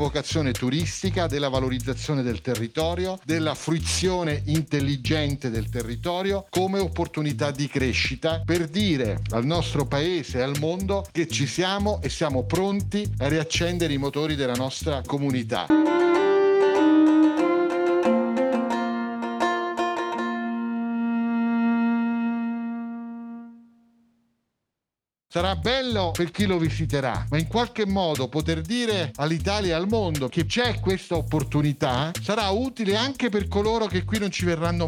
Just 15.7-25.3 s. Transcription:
15.70 15.81 G3 loud
15.70 15.81 D4 loud
15.70 15.85 D#4 loud
15.85 15.98 G3 medium
15.85 15.99 D4 medium
15.85 16.18 F4 loud
15.99 16.13 G3 medium
15.99 16.13 D4 medium
16.14 16.52 G3 loud
16.14 16.52 D4 loud
16.14 16.80 G4 loud
16.60 16.73 G3 medium
16.60 16.74 D4 medium
16.75 17.01 G3 loud
16.75 17.01 D4 loud
16.75 17.42 D#4 loud
17.06 17.20 G3 medium
17.06 17.20 D4 medium
17.23 17.36 G3 medium
17.23 17.36 D4 medium
17.37 17.64 F3 medium
17.37 17.65 C4 loud
17.37 17.71 F4 loud
17.70 17.83 F3 medium
17.70 17.84 C4 medium
17.70 18.06 F4 loud
17.86 18.00 F3 medium
17.86 18.01 C4 medium
18.03 18.30 F3 medium
18.03 18.38 A#3 medium
18.03 18.31 C4 loud
18.36 18.50 F3 medium
18.36 18.54 C4 medium
18.36 18.51 C4 medium
18.52 18.67 F3 medium
18.52 19.78 A#3 medium
18.52 18.68 C4 medium
18.70 19.12 A#3 loud
18.70 19.13 F4 loud
19.22 19.37 A#3 medium
19.22 19.38 F4 medium
19.40 19.70 A#3 loud
19.40 19.71 F4 loud
19.77 19.93 A#3 medium
19.77 19.94 F4 loud
19.96 20.11 A#3 medium
19.96 20.13 F4 medium
20.12 23.35 A#3 medium
20.12 23.38 A#3 medium
20.18 23.41 F4 medium

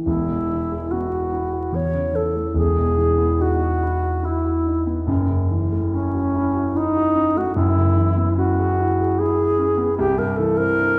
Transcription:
0.06 1.70 E1 medium
0.06 1.70 E2 medium
0.06 0.93 E4 medium
0.29 0.63 B2 soft
0.51 0.84 E3 soft
0.71 1.04 G#3 medium
0.91 1.25 B3 soft
0.91 1.76 F#4 medium
1.13 1.46 F#4 soft
1.33 1.66 E4 medium
1.53 1.73 F#4 medium
1.72 2.53 E2 medium
1.72 2.17 C#5 medium
1.94 2.27 C#3 soft
2.13 2.47 E3 soft
2.13 2.57 A4 medium
2.35 2.56 A3 medium
2.54 5.03 E1 medium
2.54 5.04 E2 medium
2.54 3.43 G#4 loud
2.77 3.11 B2 soft
2.97 3.32 E3 medium
3.18 3.52 B3 medium
3.40 3.74 D#4 medium
3.40 4.26 F#4 medium
3.62 3.96 F#4 medium
3.83 4.17 E4 medium
4.03 4.37 F#4 medium
4.23 4.57 E4 medium
4.23 5.08 E4 medium
4.45 4.78 F#4 medium
4.66 5.00 D#4 medium
4.87 5.08 B3 medium
5.07 7.51 F#1 medium
5.07 7.52 F#2 medium
5.29 5.63 C#3 medium
5.51 5.84 E3 medium
5.72 6.06 A3 medium
5.93 6.78 C#4 medium
5.93 6.27 C#4 medium
6.14 6.48 F#4 medium
6.35 6.68 E4 medium
6.54 6.87 F#4 medium
6.75 7.39 D#4 medium
6.75 7.08 E4 medium
6.96 7.28 F#4 medium
7.15 7.47 C#4 medium
7.36 7.56 A3 medium
7.36 7.55 F#4 medium
7.56 9.95 F#1 medium
7.56 9.95 F#2 medium
7.56 8.36 E4 loud
7.77 8.10 C#3 medium
7.97 8.30 E3 medium
8.17 8.50 B3 medium
8.37 8.70 C#4 medium
8.37 9.20 F#4 loud
8.59 8.91 G#4 medium
8.79 9.11 E4 medium
9.00 9.32 G#4 medium
9.19 9.52 E4 medium
9.19 9.97 G#4 loud
9.40 9.71 G#4 medium
9.59 9.91 C#4 medium
9.77 9.98 B3 medium
9.98 10.99 C2 medium
9.98 10.20 G4 loud
10.18 10.51 G2 medium
10.18 10.38 A#4 medium
10.37 10.71 E3 medium
10.37 10.59 A4 loud
10.57 10.91 C4 medium
10.57 10.99 A#4 loud
10.79 10.99 D4 medium

